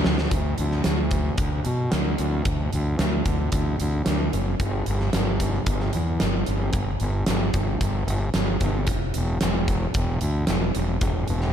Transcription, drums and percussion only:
0.04 snare medium
0.18 snare loud
0.31 kick loud
0.31 closed hi-hat medium
0.58 closed hi-hat medium
0.71 snare soft
0.84 snare loud
0.84 closed hi-hat medium
1.11 kick medium
1.11 closed hi-hat medium
1.38 kick loud
1.38 closed hi-hat medium
1.65 closed hi-hat medium
1.92 snare loud
1.92 closed hi-hat medium
2.18 closed hi-hat medium
2.45 kick loud
2.45 closed hi-hat medium
2.73 closed hi-hat medium
2.99 snare loud
2.99 closed hi-hat medium
3.26 kick medium
3.26 closed hi-hat medium
3.52 kick loud
3.52 closed hi-hat medium
3.80 closed hi-hat medium
4.06 snare loud
4.06 closed hi-hat medium
4.33 closed hi-hat medium
4.60 kick loud
4.60 closed hi-hat medium
4.86 closed hi-hat medium
5.00 snare soft
5.13 snare loud
5.13 closed hi-hat medium
5.40 kick medium
5.40 closed hi-hat medium
5.66 kick loud
5.66 closed hi-hat medium
5.80 snare soft
5.93 closed hi-hat medium
6.20 snare loud
6.20 closed hi-hat medium
6.46 closed hi-hat medium
6.73 kick loud
6.73 closed hi-hat medium
7.00 closed hi-hat medium
7.26 snare loud
7.26 closed hi-hat medium
7.54 kick medium
7.54 closed hi-hat medium
7.81 kick loud
7.81 closed hi-hat medium
8.08 closed hi-hat medium
8.34 snare loud
8.34 closed hi-hat medium
8.61 kick medium
8.61 closed hi-hat medium
8.87 kick loud
8.87 closed hi-hat medium
9.14 closed hi-hat medium
9.41 snare loud
9.41 closed hi-hat medium
9.68 kick medium
9.68 closed hi-hat medium
9.94 kick loud
9.94 closed hi-hat medium
10.21 closed hi-hat medium
10.47 snare loud
10.47 closed hi-hat medium
10.75 closed hi-hat medium
11.01 kick loud
11.01 closed hi-hat medium
11.28 closed hi-hat medium
11.41 snare soft

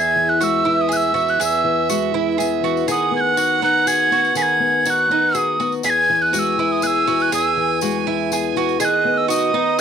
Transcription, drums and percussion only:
0.41 tambourine medium
0.92 tambourine medium
1.16 tambourine soft
1.28 tambourine soft
1.41 tambourine loud
1.90 tambourine loud
2.40 tambourine loud
2.64 tambourine soft
2.77 tambourine soft
2.88 tambourine medium
3.37 tambourine medium
3.87 tambourine medium
4.12 tambourine soft
4.24 tambourine soft
4.35 tambourine medium
4.85 tambourine loud
4.98 tambourine soft
5.35 tambourine medium
5.60 tambourine soft
5.72 tambourine soft
5.83 tambourine medium
6.34 tambourine loud
6.82 tambourine medium
7.08 tambourine soft
7.20 tambourine soft
7.32 tambourine medium
7.81 tambourine loud
8.32 tambourine loud
8.56 tambourine soft
8.69 tambourine soft
8.80 tambourine loud
9.30 tambourine loud

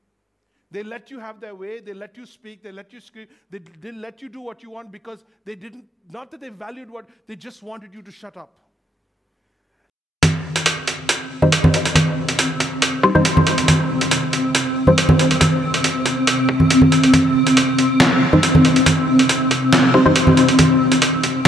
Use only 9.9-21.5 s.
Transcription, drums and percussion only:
10.23 kick loud
10.23 closed hi-hat medium
10.23 high conga medium
10.56 closed hi-hat soft
10.66 closed hi-hat medium
10.87 closed hi-hat soft
11.09 closed hi-hat medium
11.42 high conga medium
11.52 closed hi-hat medium
11.64 high conga medium
11.74 closed hi-hat soft
11.85 closed hi-hat soft
11.95 kick loud
11.95 closed hi-hat medium
11.95 high conga medium
12.29 closed hi-hat soft
12.39 closed hi-hat medium
12.60 kick medium
12.60 closed hi-hat soft
12.82 closed hi-hat medium
13.03 kick loud
13.15 high conga medium
13.25 closed hi-hat medium
13.37 high conga medium
13.47 closed hi-hat soft
13.58 closed hi-hat soft
13.68 kick loud
13.68 closed hi-hat medium
13.68 high conga medium
14.01 closed hi-hat soft
14.11 closed hi-hat medium
14.33 closed hi-hat soft
14.55 closed hi-hat medium
14.87 high conga medium
14.98 closed hi-hat medium
15.09 high conga medium
15.19 closed hi-hat soft
15.31 closed hi-hat soft
15.41 kick loud
15.41 closed hi-hat medium
15.41 high conga medium
15.74 closed hi-hat soft
15.84 closed hi-hat medium
16.06 kick medium
16.06 closed hi-hat soft
16.27 closed hi-hat medium
16.49 kick loud
16.60 high conga medium
16.70 closed hi-hat medium
16.82 high conga medium
16.92 closed hi-hat soft
17.03 closed hi-hat soft
17.14 kick loud
17.14 closed hi-hat medium
17.14 high conga medium
17.47 closed hi-hat soft
17.57 closed hi-hat medium
17.79 closed hi-hat soft
18.00 snare loud
18.00 closed hi-hat medium
18.33 high conga medium
18.43 closed hi-hat medium
18.55 high conga medium
18.65 closed hi-hat soft
18.76 closed hi-hat soft
18.86 kick loud
18.86 closed hi-hat medium
18.86 high conga medium
19.19 closed hi-hat soft
19.29 closed hi-hat medium
19.51 kick medium
19.51 closed hi-hat soft
19.73 snare loud
19.73 closed hi-hat medium
19.94 kick medium
20.06 high conga medium
20.16 closed hi-hat medium
20.27 high conga medium
20.37 closed hi-hat soft
20.48 closed hi-hat soft
20.59 kick loud
20.59 closed hi-hat medium
20.59 high conga medium
20.92 closed hi-hat soft
21.02 closed hi-hat medium
21.24 closed hi-hat soft

